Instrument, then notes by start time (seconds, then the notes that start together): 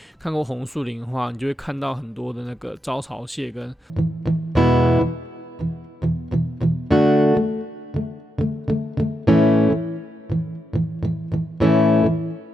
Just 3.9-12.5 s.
steel-string acoustic guitar
3.96 A2 E3
4.26 A2 E3
4.55 E2 B2 E3 G#3 B3 E4
5.00 E2 B2 E3
5.59 E2 B2 E3
6.02 E2 B2 E3
6.31 E2 B2 E3
6.61 E2 B2 E3
6.91 D3 A3 D4 F#4
7.35 D3 A3
7.94 D3 A3
8.38 D3 A3
8.68 D3 A3
8.97 D3 A3
9.27 A2 E3 A3 C#4 E4
9.70 A2 E3
10.30 A2 E3
10.73 A2 E3
11.03 A2 E3
11.32 A2 E3
11.60 A2 E3 A3 C#4 E4
12.04 A2 E3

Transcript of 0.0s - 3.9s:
看过红树林的话，你就会看到很多的那个招潮蟹跟